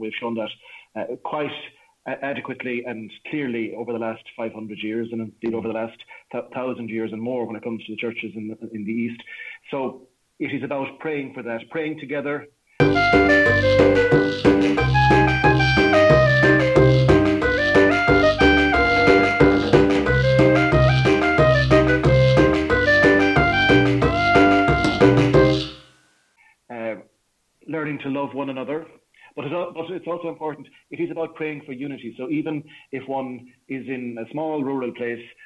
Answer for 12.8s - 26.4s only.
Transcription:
12.80 upright bass G1, upright piano D4 G4 B4, cowbell, high conga, low conga, long guiro
12.95 clarinet F5
13.12 upright bass D2, upright piano D4 G4 B4, cowbell, high conga, short guiro
13.29 clarinet D5, short guiro
13.46 upright bass G1, cowbell, high conga, long guiro
13.62 clarinet C5
13.78 upright piano D4 G4 B4, cowbell, high conga, high timbale, short guiro
13.95 clarinet B4, high timbale, short guiro
14.11 upright bass G1, upright piano D4 G4 B4, cowbell, high conga, low conga, low timbale, long guiro
14.44 upright bass D2, upright piano D4 G4 B4, cowbell, high conga, low timbale, short guiro
14.61 low timbale, short guiro
14.77 upright bass C2, clarinet G5, bombo low, bombo rim, cowbell, high conga, long guiro
14.94 clarinet G#5
15.10 upright piano D#4 G4 C5, bombo rim, cowbell, high conga, short guiro
15.27 clarinet G5, bombo rim, short guiro
15.43 upright bass C2, upright piano D#4 G4 C5, clarinet G#5, bombo low, bombo rim, cowbell, high conga, low conga, long guiro
15.60 clarinet G5
15.76 upright bass G2, upright piano D#4 G4 C5, bombo rim, cowbell, high conga, short guiro
15.93 clarinet D#5, bombo rim, short guiro
16.09 upright bass C2, bombo low, bombo rim, cowbell, high conga, low conga, long guiro
16.27 clarinet D5
16.42 upright piano D#4 G4 C5, bombo rim, cowbell, high conga, short guiro
16.59 clarinet C5, bombo rim, short guiro
16.75 upright bass C2, upright piano D#4 G4 C5, bombo low, bombo rim, cowbell, high conga, low conga, long guiro
17.08 upright bass G2, upright piano D#4 G4 C5, bombo low, bombo rim, cowbell, high conga, low conga, short guiro
17.25 bombo rim, short guiro
17.42 upright bass G1, clarinet B4, bombo low, bombo rim, cowbell, high conga, long guiro
17.58 clarinet D5
17.74 upright piano D4 G4 B4, bombo rim, cowbell, high conga, short guiro
17.91 clarinet F5, bombo rim, short guiro
18.08 upright bass G1, upright piano D4 G4 B4, bombo low, bombo rim, cowbell, high conga, low conga, long guiro
18.23 clarinet D#5
18.39 upright bass D2, upright piano D4 G4 B4, clarinet G5, bombo rim, cowbell, high conga, low timbale, short guiro
18.57 bombo rim, short guiro
18.73 upright bass G1, clarinet F5, bombo low, bombo rim, cowbell, high conga, high timbale, long guiro
18.85 high timbale
18.96 high timbale
19.07 upright piano D4 G4 B4, bombo rim, cowbell, high conga, high timbale, short guiro
19.18 low timbale
19.23 bombo rim, short guiro
19.40 upright bass G1, upright piano D4 G4 B4, bombo low, bombo rim, cowbell, high conga, low conga, low timbale, long guiro
19.51 low timbale
19.62 low timbale
19.72 upright bass D2, upright piano D4 G4 B4, bombo low, bombo rim, cowbell, high conga, low conga, low timbale, short guiro
19.90 bombo rim, short guiro
19.95 low timbale
20.06 upright bass C2, clarinet B4, bombo low, bombo rim, cowbell, high conga, long guiro
20.23 clarinet C5
20.39 upright piano D#4 G4 C5, bombo rim, cowbell, high conga, short guiro
20.55 clarinet F5, bombo rim, short guiro
20.72 upright bass C2, clarinet D#5, bombo low, bombo rim, cowbell, high conga, low conga, long guiro
20.89 clarinet G5
21.05 upright piano D#4 G4 C5, bombo rim, cowbell, high conga, low timbale, short guiro
21.21 clarinet F5, bombo rim, short guiro
21.38 upright bass C2, clarinet D#5, bombo low, bombo rim, cowbell, high conga, low conga, long guiro
21.54 clarinet D5
21.70 upright piano D#4 G4 C5, clarinet D#5, bombo rim, cowbell, high conga, short guiro
21.87 clarinet B4, bombo rim, short guiro
22.03 upright bass C2, clarinet C5, bombo low, bombo rim, cowbell, high conga, low conga, long guiro
22.37 upright bass D#2, upright piano D#4 G4 C5, bombo low, bombo rim, cowbell, high conga, low conga, low timbale, short guiro
22.53 bombo rim, short guiro
22.70 upright bass G1, clarinet B4, bombo low, bombo rim, cowbell, high conga, long guiro
22.87 clarinet D5
23.03 upright piano D4 G4 B4, bombo rim, cowbell, high conga, short guiro
23.19 clarinet G5, bombo rim, short guiro
23.36 upright bass G1, clarinet F5, bombo low, bombo rim, cowbell, high conga, low conga, long guiro
23.53 clarinet G5
23.69 upright bass B1, upright piano D4 G4 B4, bombo rim, cowbell, high conga, short guiro
23.85 bombo rim, short guiro
24.02 upright bass G1, clarinet F5, bombo low, bombo rim, cowbell, high conga, low conga, long guiro
24.35 upright piano D4 G4 B4, bombo rim, cowbell, high conga, short guiro
24.51 bombo rim, short guiro
24.68 upright bass G1, bombo low, bombo rim, cowbell, high conga, low conga, long guiro
24.84 high conga
25.01 upright bass B1, upright piano D4 G4 B4, bombo rim, cowbell, high conga, low timbale, short guiro
25.17 bombo rim, low conga, short guiro
25.33 upright piano D#4 G4 C5, clarinet C5, bombo low, low conga, low timbale, long guiro

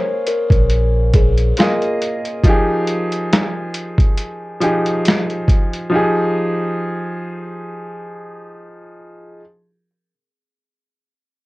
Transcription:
Already playing: upright piano A#3 F4 G#4 C#5, kalimba C#5
0.26 kalimba A#4, closed hi-hat
0.50 sub bass A#1, kick, closed hi-hat
0.70 closed hi-hat
1.13 kalimba G#4, kick, closed hi-hat
1.38 closed hi-hat
1.57 upright piano A#3 F4 G#4 D#5, snare, closed hi-hat
1.82 closed hi-hat
2.02 closed hi-hat
2.25 closed hi-hat
2.43 upright piano F3 D#4 G4, kick, closed hi-hat
2.49 upright piano G#4
2.87 closed hi-hat
3.12 closed hi-hat
3.33 snare, closed hi-hat
3.74 closed hi-hat
3.98 kick, closed hi-hat
4.17 closed hi-hat
4.60 upright piano F3 D#4 G4 G#4, closed hi-hat
4.86 closed hi-hat
5.05 snare, closed hi-hat
5.30 closed hi-hat
5.48 kick, closed hi-hat
5.73 closed hi-hat
5.90 upright piano F3 D#4 G4
5.95 upright piano G#4

